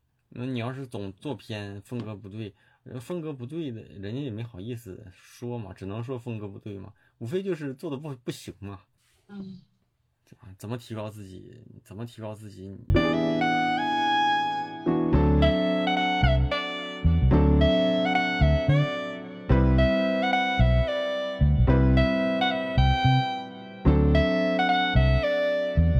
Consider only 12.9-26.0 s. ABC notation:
X:1
M:4/4
L:1/16
Q:"Swing 16ths" 1/4=110
K:Dmix
V:1 name="Soprano saxophone"
d e2 f3 ^g8 z2 | z2 e3 f f2 e2 d4 z2 | z2 e3 f f2 e2 d4 z2 | z2 e3 f f2 e2 d4 z2 |
z2 e3 f e2 g6 z2 | z2 e3 f f2 e2 d4 z2 |]
V:2 name="Grand piano"
[E,B,DG^G]12- [E,B,D=G^G]2 [E,B,DF]2 | [F,CDA]16 | [F,CDA]16 | [G,CEB]16 |
[G,CEB]16 | [F,CDA]16 |]
V:3 name="Fingered electric bass" clef=bass
z16 | D,,3 z4 z C,,2 z4 E,, C,, | D,,3 z4 z D,, z D, z4 z | C,,3 z4 z B,,,2 z4 D,, B,,, |
C,,3 z4 z C,, z C, z4 z | D,,3 z4 z C,,2 z4 E,, C,, |]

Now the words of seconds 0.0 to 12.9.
那你要是总做偏，风格不对，风格不对的，人家也没好意思说嘛，只能说风格不对嘛，无非就是做的不不行嘛。嗯，怎么提高自己？怎么提高自己？